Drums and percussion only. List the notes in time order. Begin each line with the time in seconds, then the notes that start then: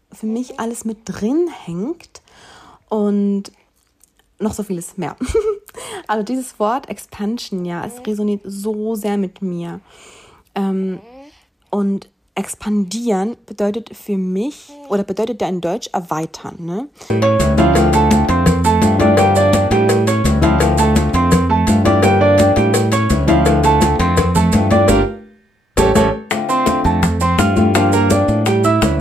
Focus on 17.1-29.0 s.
17.22 cowbell, high conga
17.40 cowbell, high conga, maracas
17.58 cowbell, high conga, maracas
17.75 cowbell, high conga, maracas
17.93 cowbell, high conga, maracas
18.11 cowbell, high conga, maracas
18.29 cowbell, high conga, maracas
18.46 cowbell, high conga, low conga, maracas
18.64 high conga, maracas
18.82 cowbell, high conga, maracas
19.00 cowbell, high conga, maracas
19.17 cowbell, high conga, maracas
19.36 high conga, maracas
19.53 cowbell, high conga, maracas
19.71 cowbell, high conga, maracas
19.89 cowbell, high conga, maracas
20.07 cowbell, high conga, maracas
20.25 cowbell, high conga, maracas
20.42 cowbell, high conga, maracas
20.60 cowbell, maracas
20.78 cowbell, high conga, maracas
20.96 cowbell, high conga, maracas
21.13 cowbell, high conga, maracas
21.31 cowbell, high conga, low conga, maracas
21.50 high conga
21.67 cowbell, high conga, maracas
21.85 cowbell, high conga, maracas
22.03 cowbell, high conga, maracas
22.22 high conga
22.38 cowbell, high conga, maracas
22.56 cowbell, high conga, maracas
22.74 cowbell, high conga, maracas
22.92 cowbell, high conga, maracas
23.10 cowbell, high conga, maracas
23.28 cowbell, high conga, maracas
23.46 cowbell, high conga, maracas
23.64 cowbell, high conga, maracas
23.81 cowbell, high conga, maracas
24.00 cowbell, high conga, maracas
24.17 cowbell, high conga, low conga, maracas
24.35 high conga, low conga, maracas
24.52 cowbell, high conga, maracas
24.71 cowbell, high conga, maracas
24.88 cowbell, high conga, maracas
25.77 cowbell, high conga, maracas
25.95 cowbell, high conga, maracas
26.31 high bongo, high conga, maracas
26.49 high bongo, high conga, maracas
26.66 high bongo, high conga, maracas
26.84 high bongo, high conga, maracas
27.03 high bongo, high conga, low conga, maracas
27.20 high bongo, high conga, maracas
27.38 high bongo, low bongo, high conga, maracas
27.56 high conga, maracas
27.75 high bongo, high conga, maracas
27.92 high bongo, high conga, maracas
28.10 high bongo, high conga, maracas
28.28 high bongo, high conga, maracas
28.46 high bongo, high conga, maracas
28.64 high conga, maracas
28.82 high bongo, low bongo, high conga, maracas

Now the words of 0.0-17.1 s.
für mich alles mit drin hängt und noch so vieles mehr. also dieses Wort Expansion, ja, es resoniert so sehr mit mir. Ähm, und expandieren bedeutet für mich oder bedeutet ja in Deutsch erweitern. Ne?